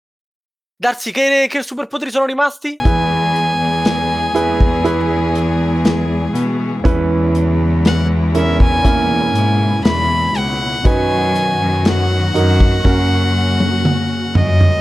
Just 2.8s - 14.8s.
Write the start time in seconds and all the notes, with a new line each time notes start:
Already playing: B3 G#5
2.85 E2 E3 G#3 E4 G#4 B4, kick, closed hi-hat
3.36 closed hi-hat
3.60 E2
3.85 snare, closed hi-hat
4.35 E2 E4 G#4 B4, closed hi-hat
4.60 kick
4.84 E4 G#4 B4, closed hi-hat
5.35 closed hi-hat
5.85 snare, closed hi-hat
6.35 B2, closed hi-hat
6.84 E2 B2 C#3 E3 C#4 E4 B4, kick, closed hi-hat
7.35 closed hi-hat
7.85 F#5, snare, closed hi-hat
8.35 C#4 E4 A#4 E5, closed hi-hat
8.60 G#5, kick
8.84 A#3 C#4 E4, kick, closed hi-hat
9.35 G#2, closed hi-hat
9.85 E2 B5, snare, closed hi-hat
10.35 C#2 F#5, closed hi-hat
10.84 F#2 D#3 F#3 D#4 F#4 B4 G#5, kick, closed hi-hat
11.35 closed hi-hat
11.60 F#2
11.85 F#5, snare, closed hi-hat
12.34 F#2 D#4 F#4 A#4, closed hi-hat
12.60 kick
12.85 F#2 C#3 A#3 C#4 F#4 A#4, kick, snare
13.60 high tom
13.85 mid tom
14.35 F#2 D#5, floor tom
14.61 floor tom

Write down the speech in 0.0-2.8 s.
Darsi, che, che superpoteri sono rimasti?